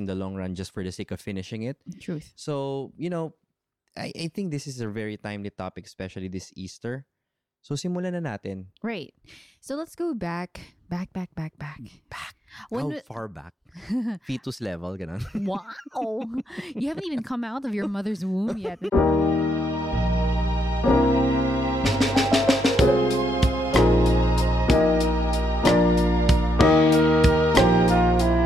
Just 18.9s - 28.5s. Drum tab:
CC |------------|------------|------------|------------|
HH |------------|------------|x-x-x-x-x-x-|x-x-x-x-x-x-|
SD |------------|------oooooo|------r-----|------r-----|
BD |------------|------------|o---o-------|o---------o-|

CC |x-----------|
HH |--x-x-x-x-x-|
SD |------r-----|
BD |o---o-------|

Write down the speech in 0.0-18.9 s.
in the long run just for the sake of finishing it. Truth. So, you know, I, I think this is a very timely topic, especially this Easter. So, simulan na natin. Right. So let's go back, back, back, back, back, back. When How far back? Fetus level, ganun. Wow. you haven't even come out of your mother's womb yet, and